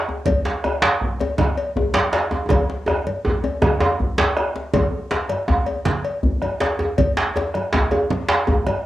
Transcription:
0.09 djembe tone
0.26 bombo low, cowbell, djembe slap, high conga, low conga, djembe bass
0.45 djembe slap, high conga
0.64 bombo rim, cowbell, djembe tone
0.82 cowbell, djembe slap, high conga
1.01 bombo low
1.19 bombo rim, cowbell, djembe slap, high conga, djembe tone
1.38 bombo rim, djembe slap, high conga, low conga, djembe bass
1.57 cowbell
1.76 bombo low, djembe tone
1.94 cowbell, djembe slap, high conga
2.13 bombo rim, cowbell, djembe slap
2.31 djembe tone
2.49 bombo low, cowbell, djembe slap, djembe tone, high conga, low conga, djembe bass
2.70 djembe slap
2.86 bombo rim, cowbell, djembe slap, djembe tone
2.88 djembe tone, high conga
3.07 cowbell, djembe slap, high conga
3.25 bombo low, djembe slap, djembe tone, high conga
3.44 cowbell, djembe slap, high conga, djembe tone
3.62 bombo rim, djembe tone, high conga, low conga, djembe bass
3.80 cowbell, djembe slap, djembe tone
3.99 bombo low, high conga, djembe bass
4.18 cowbell, djembe slap, high conga, djembe bass
4.37 bombo rim, cowbell, djembe slap
4.55 bombo rim, djembe slap
4.74 bombo low, cowbell, high conga, djembe tone, low conga, djembe bass
5.11 djembe slap, high conga
5.29 bombo rim, cowbell, high conga
5.48 bombo low, djembe tone, djembe bass
5.66 cowbell, djembe tone
5.85 djembe slap, high conga, low conga
6.04 cowbell, high conga
6.23 bombo low, high conga, djembe bass
6.42 bombo rim, cowbell, high conga
6.61 cowbell, djembe slap
6.79 djembe tone
6.98 bombo low, cowbell, high conga, low conga, djembe bass
7.17 djembe slap
7.36 cowbell, djembe slap, djembe tone, high conga
7.54 bombo rim, cowbell, high conga
7.73 bombo low, djembe slap, djembe bass
7.91 cowbell, djembe tone
8.11 djembe slap, high conga, low conga
8.29 cowbell, djembe slap
8.47 bombo low, djembe tone, high conga, djembe bass
8.67 bombo rim, cowbell, high conga

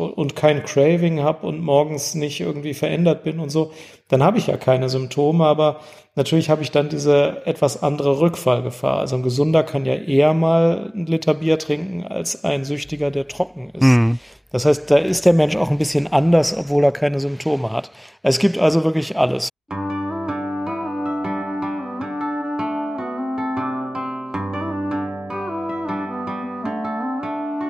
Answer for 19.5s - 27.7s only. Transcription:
19.71 G2 D4
19.90 D5
20.11 E4
20.28 D3 D4
20.67 B3 E4
20.86 D4
21.06 E5
21.24 G3 D4 A4
21.44 D4
21.62 G3
21.84 B3
22.01 D3 D4
22.21 A4
22.42 D4
22.59 A3
22.98 B3 F#4
23.18 C4
23.38 A4
23.57 C3 D4
23.95 C4
24.34 G2
24.53 D4 D5
24.62 E4
24.73 D4
24.91 D3
25.30 B3 G4
25.49 E4
25.69 E5
25.87 G3 D4 A4
26.07 B3
26.27 G3
26.44 B3
26.63 D3 A3
26.84 A4
27.02 C4
27.21 A3 D4
27.61 F#4

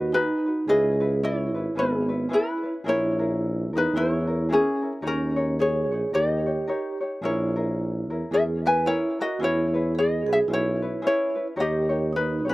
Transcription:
Already playing: D#2 D#4 F#4 B4 D#5
0.13 D#4 F#4 G#4 B4
0.46 D#4 F#4 B4
0.67 C#2 C#4 E4 G#4 B4 D#5
1.00 C#4 E4 G#4 B4
1.23 E4 C#5
1.54 G#1 C#4 E4 B4
1.75 G#1 B3 C#4 E4 G#4 B4
2.09 C#4 E4 B4
2.29 C#4 E4 G#4 B4
2.33 E4 B4
2.63 C#4 E4 B4
2.84 A#1 C#4 E4 G#4 A#4
2.89 C#5
3.19 C#4 E4 G#4 A#4
3.73 E2 C#4 D#4 E4 A#4
3.78 B4
3.93 E2 C#4 E4 G#4 A#4
3.97 C#5
4.27 C#4 E4 A#4
4.49 C#4 E4 G#4 A#4
4.53 G#4
4.82 C#4 E4 A#4
5.02 D#2 C#4 D#4 G#4 A#4 C#5
5.07 C#4 A#4
5.36 D#4 G#4 A#4 C#5
5.59 G#4 C#5
5.91 A#1 D#4 G#4 C#5
6.12 D#2 D#4 G4 A#4 C#5 D#5
6.46 D#4 G4 C#5
6.67 D#4 G4 A#4 C#5
7.01 D#4 G4 C#5
7.21 A#1 C#4 E4 G#4 A#4 C#5
7.56 C#4 E4 G#4 A#4
8.09 E2 C#4 E4 A#4
8.31 E2 C#4 E4 G#4 A#4 E5
8.65 C#4 E4 A#4 B4 G#5
8.85 C#4 E4 G#4 A#4 C#5
9.19 C#4 E4 F#4 A#4 D#5
9.39 E2 C#4 E4 G#4 B4
9.44 C#5
9.74 C#4 E4 G#4 B4
9.95 G#4 D#5
9.99 G#4
10.27 B1 C#4 E4 G#4 B4
10.33 G#4 E5
10.48 B1 C#4 E4 G#4 B4
10.53 E4 C#5
10.82 C#4 E4 B4
11.02 C#4 E4 G#4 B4
11.07 E4 C#5
11.35 C#4 E4 B4
11.56 D#2 D#4 G4 A#4 C#5
11.60 G4 D#5
11.89 D#4 G4 A#4 C#5
12.13 D#4 B4
12.45 A#1 C#4 D#4 G4 C#5
12.49 A#4

